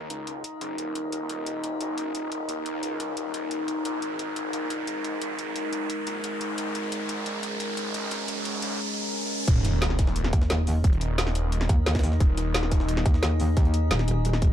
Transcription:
Already playing: D#4 A#4 D#5, riser
0.10 C#2, closed hi-hat
0.27 closed hi-hat
0.44 closed hi-hat
0.61 F#1, closed hi-hat
0.78 D#1, closed hi-hat
0.95 closed hi-hat
1.12 D#1, closed hi-hat
1.29 D#1, closed hi-hat
1.46 closed hi-hat
1.64 closed hi-hat
1.81 F#1, closed hi-hat
1.98 closed hi-hat
2.15 D#1, closed hi-hat
2.32 closed hi-hat
2.49 D#2, closed hi-hat
2.66 closed hi-hat
2.83 C#2, closed hi-hat
3.00 closed hi-hat
3.17 D#1, closed hi-hat
3.34 D#1, closed hi-hat
3.51 closed hi-hat
3.68 closed hi-hat
3.85 A#1, closed hi-hat
4.02 G#1 G#3, closed hi-hat
4.19 closed hi-hat
4.36 closed hi-hat
4.53 A#1, closed hi-hat
4.70 closed hi-hat
4.87 G#1, closed hi-hat
5.04 closed hi-hat
5.22 G#1, closed hi-hat
5.39 closed hi-hat
5.56 F#1, closed hi-hat
5.73 closed hi-hat
5.90 closed hi-hat
6.07 A#1, closed hi-hat
6.24 G#1, closed hi-hat
6.41 closed hi-hat
6.58 G#1, closed hi-hat
6.75 G#1 C#4, closed hi-hat
6.92 closed hi-hat
7.09 closed hi-hat
7.26 A#1, closed hi-hat
7.43 closed hi-hat
7.60 G#1, closed hi-hat
7.77 closed hi-hat
7.94 G#1, closed hi-hat
8.11 closed hi-hat
8.28 F#1, closed hi-hat
8.45 closed hi-hat
8.62 A#1, closed hi-hat
9.48 D#1 D#4 A#4 D#5, kick, closed hi-hat, crash, sub drop
9.65 snare, closed hi-hat
9.82 snare, closed hi-hat
9.90 snare
9.99 kick, snare, closed hi-hat
10.07 snare
10.16 closed hi-hat
10.24 snare
10.33 D#2, kick, closed hi-hat
10.42 snare
10.50 snare, closed hi-hat
10.67 open hi-hat
10.84 D#1, kick, closed hi-hat
10.93 closed hi-hat
11.01 closed hi-hat
11.18 snare, closed hi-hat
11.27 snare
11.35 closed hi-hat
11.52 closed hi-hat
11.61 snare
11.69 D#2, kick, closed hi-hat
11.86 snare, closed hi-hat
11.95 kick, snare, closed hi-hat
11.99 snare, closed hi-hat
12.03 snare, closed hi-hat, open hi-hat
12.12 snare
12.20 D#1 G#4, kick, closed hi-hat
12.37 snare, closed hi-hat
12.54 snare, closed hi-hat
12.63 snare
12.71 kick, snare, closed hi-hat
12.80 snare
12.89 closed hi-hat
12.97 snare
13.06 D#2, kick, closed hi-hat
13.14 snare
13.23 snare, closed hi-hat
13.40 open hi-hat
13.57 D#2, kick, closed hi-hat
13.65 closed hi-hat
13.74 closed hi-hat
13.91 D#1, snare, closed hi-hat
13.99 snare
14.08 closed hi-hat
14.25 closed hi-hat
14.33 snare
14.42 kick, closed hi-hat

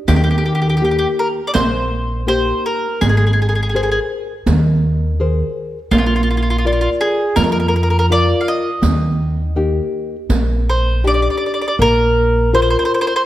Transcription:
0.08 D#2 D#3 G4, riq
0.16 G4
0.24 G4
0.31 G4
0.38 G4
0.46 G4
0.55 G4
0.62 G4
0.70 G4
0.77 G4
0.82 A#3 D#4 G4
0.91 G4
0.99 G4
1.19 A#4
1.47 D5
1.54 A#1 A#3 C5, riq
2.27 A#3 D#4 G4 C5
2.66 A#4
3.01 G#1 G#3 G#4, riq
3.09 G#4
3.17 G#4
3.27 G#4
3.33 G#4
3.42 G#4
3.49 G#4
3.55 G#4
3.63 G#4
3.69 G#4
3.75 G#4 A#4 C5
3.83 G#4
3.92 G#4
4.46 D#2 D#3, riq
5.20 G#4 A#4 C5
5.91 A#1 A#3 F4, riq
5.98 F4
6.06 F4
6.16 F4
6.23 F4
6.30 F4
6.37 F4
6.43 F4
6.50 F4
6.58 F4
6.65 F4 A#4 D5
6.73 F4
6.81 F4
7.01 G#4
7.36 F2 F3 A#4, riq
7.44 A#4
7.52 A#4
7.60 A#4
7.68 A#4
7.76 A#4
7.83 A#4
7.90 A#4
7.99 A#4
8.10 F4 A#4 D5 F5
8.41 F5
8.48 D#5
8.82 D#2 D#3, riq
9.56 A#3 D#4 G4
10.29 A#1 A#3, riq
10.70 C5
11.04 D4 D#4 G4 D5, riq
11.14 D5
11.22 D5
11.30 D5
11.37 D5
11.46 D5
11.54 D5
11.62 D5
11.68 D5
11.79 A#1 A#3 A#4
12.53 F4 A#4 C5
12.62 C5
12.70 C5
12.79 C5
12.85 C5
12.94 C5
13.01 C5
13.07 C5
13.16 C5

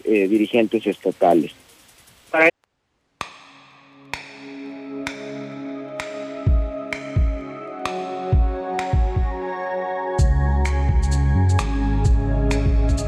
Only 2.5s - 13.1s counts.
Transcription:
2.75 C#4
3.07 E5
3.21 finger snap
3.28 G#4
3.83 D#5
4.14 finger snap
5.07 finger snap
6.00 finger snap
6.46 F#4, kick
6.57 C#5
6.93 finger snap
7.09 G#5
7.16 kick
7.53 A#5
7.86 finger snap
8.32 kick
8.79 finger snap
8.93 kick
9.16 kick
10.19 C#2 C#4, kick, shaker
10.57 G#4
10.65 finger snap, shaker
10.89 kick
11.03 shaker
11.12 D#5, shaker
11.35 F#2
11.49 E5, shaker
11.59 G#1, finger snap, shaker
12.05 kick, shaker
12.51 finger snap, shaker
12.66 kick
12.89 kick, shaker
12.98 shaker

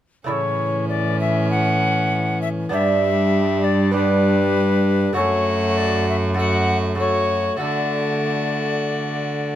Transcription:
0.24 A2 C#3 E3 A3 C#4 E4 D5
0.31 C#5
0.89 D5
1.20 E5
1.51 F#5
2.42 E5
2.69 G2 G3 B3 D4 G4 E5
2.74 D4
3.64 D5
3.91 G3 B3 D4 G4 B4
5.13 F#2 A3 F#4 A4 C#5
5.17 A3
5.77 D5
6.10 E5
6.34 A3 F#4 A4
6.38 A3 F#5
6.95 A3 F#4 A4
6.99 A3 C#5
7.57 A3 F#4 A4
7.61 D3 D5

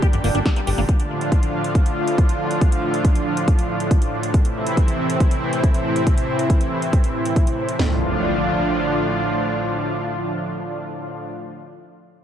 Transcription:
Already playing: A#2 D3 G3 D4 G4
0.02 G4, kick, closed hi-hat
0.13 G1 D3, closed hi-hat
0.24 G1 A#3, open hi-hat
0.35 G1 D4, closed hi-hat
0.46 D4, kick, snare, closed hi-hat
0.56 A#3, closed hi-hat
0.67 G1 G4, open hi-hat
0.78 G1 A#3, open hi-hat
0.89 A2 D3 F3 F4, kick, closed hi-hat
1.00 closed hi-hat
1.21 closed hi-hat
1.32 kick, closed hi-hat
1.43 closed hi-hat
1.64 closed hi-hat
1.75 kick, closed hi-hat
1.86 closed hi-hat
2.07 closed hi-hat
2.18 kick, closed hi-hat
2.29 closed hi-hat
2.51 closed hi-hat
2.61 kick, closed hi-hat
2.72 closed hi-hat
2.94 closed hi-hat
3.05 kick, closed hi-hat
3.15 closed hi-hat
3.37 closed hi-hat
3.48 kick, closed hi-hat
3.59 closed hi-hat
3.80 closed hi-hat
3.91 kick, closed hi-hat
4.02 closed hi-hat
4.23 closed hi-hat
4.34 C3 E3 C4 E4, kick, closed hi-hat
4.45 closed hi-hat
4.67 closed hi-hat
4.77 kick, closed hi-hat
4.88 closed hi-hat
5.10 closed hi-hat
5.20 kick, closed hi-hat
5.31 closed hi-hat
5.53 closed hi-hat
5.64 kick, closed hi-hat
5.74 closed hi-hat
5.96 closed hi-hat
6.07 kick, closed hi-hat
6.18 closed hi-hat
6.39 closed hi-hat
6.50 kick, closed hi-hat
6.61 closed hi-hat
6.82 closed hi-hat
6.93 kick, closed hi-hat
7.04 closed hi-hat
7.25 closed hi-hat
7.36 kick, closed hi-hat
7.47 closed hi-hat
7.69 closed hi-hat
7.79 A2 D3 F3 D4 F4, snare, floor tom, impact

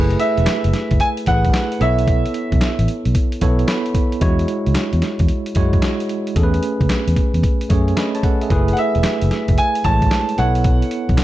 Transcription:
Already playing: F#1 A3 E4 G#4 B4
0.10 closed hi-hat
0.20 E5, closed hi-hat
0.37 E1, closed hi-hat
0.46 snare, clap, closed hi-hat
0.64 F#1, closed hi-hat
0.73 snare, closed hi-hat
0.91 F#1, kick, closed hi-hat
1.00 G#5, closed hi-hat
1.17 closed hi-hat
1.26 A1 A3 E4 G#4 B4 F#5, kick, closed hi-hat
1.45 kick, closed hi-hat
1.54 snare, clap, closed hi-hat
1.72 closed hi-hat
1.80 B1 B3 E4 A4 C#5 E5, closed hi-hat
1.99 closed hi-hat
2.08 kick, closed hi-hat
2.26 closed hi-hat
2.34 closed hi-hat
2.52 B1, kick, closed hi-hat
2.61 snare, clap, closed hi-hat
2.79 A1, closed hi-hat
2.88 closed hi-hat
3.05 B1, closed hi-hat
3.15 kick, closed hi-hat
3.32 closed hi-hat
3.41 B1 B3 E4 A4 C#5, kick, closed hi-hat
3.59 closed hi-hat
3.68 B5, snare, clap, closed hi-hat
3.86 closed hi-hat
3.95 kick, closed hi-hat
4.12 closed hi-hat
4.21 E2 G#3 E4 F#4 C#5, kick, closed hi-hat
4.39 closed hi-hat
4.48 closed hi-hat
4.66 C#2, closed hi-hat
4.75 snare, clap, closed hi-hat
4.93 E2, closed hi-hat
5.02 snare, closed hi-hat
5.19 E2, kick, closed hi-hat
5.28 closed hi-hat
5.46 closed hi-hat
5.55 F#2 G#3 E4 F#4 C#5, kick, closed hi-hat
5.73 kick, closed hi-hat
5.82 snare, clap, closed hi-hat
6.00 closed hi-hat
6.09 closed hi-hat
6.27 closed hi-hat
6.36 E2 A3 C#4 G#4 A4, kick, closed hi-hat
6.43 B4
6.54 closed hi-hat
6.63 closed hi-hat
6.81 C#2, kick, closed hi-hat
6.90 snare, clap, closed hi-hat
7.08 E2, closed hi-hat
7.16 kick, closed hi-hat
7.34 E2, closed hi-hat
7.43 kick, closed hi-hat
7.61 closed hi-hat
7.70 F#2 A3 C#4 G#4 C#5, kick, closed hi-hat
7.88 closed hi-hat
7.97 D#5 B5, snare, clap, closed hi-hat
8.15 C#5 A5, closed hi-hat
8.23 A4 F#5, kick, closed hi-hat
8.41 G#4 E5, closed hi-hat
8.50 F#1 A3 E4 G#4 B4, kick, closed hi-hat
8.68 closed hi-hat
8.73 F#5, closed hi-hat
8.78 E5
8.95 E1, closed hi-hat
9.03 snare, clap, closed hi-hat
9.21 F#1, closed hi-hat
9.31 snare, closed hi-hat
9.48 F#1, kick, closed hi-hat
9.58 G#5, closed hi-hat
9.75 closed hi-hat
9.84 A1 G#3 E4 C#5 A5, kick, closed hi-hat
9.91 A3
10.02 kick, closed hi-hat
10.11 snare, clap, closed hi-hat
10.29 closed hi-hat
10.38 B1 B3 E4 A4 C#5 F#5, closed hi-hat
10.55 closed hi-hat
10.64 kick, closed hi-hat
10.82 closed hi-hat
10.91 closed hi-hat
11.09 B1, kick, closed hi-hat
11.18 snare, clap, closed hi-hat

